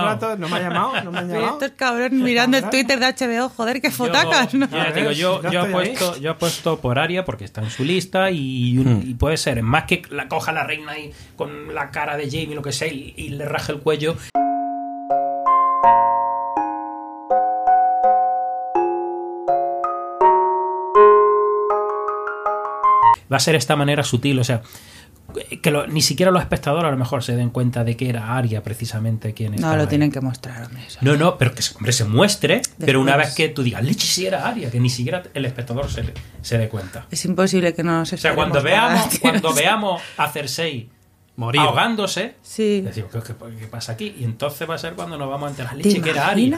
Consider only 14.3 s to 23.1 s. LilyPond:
\new Staff \with { instrumentName = "Music box" } { \time 3/4 \key des \major \tempo 4 = 81 << { f''4. c'''8 bes''4 | aes''4. ges''4. | aes''4. ees'''8 des'''4 | c'''4 ees'''16 des'''16 ees'''16 f'''16 ees'''16 des'''16 c'''16 bes''16 | } \\ { des'4 <des'' f''>4 <des'' f''>4 | ees'4 <c'' ges''>4 <c'' ges''>4 | f'4 <des'' f''>4 <ges' ees'' bes''>4 | aes'4 <ees'' aes''>4 <ees'' aes''>4 | } >> }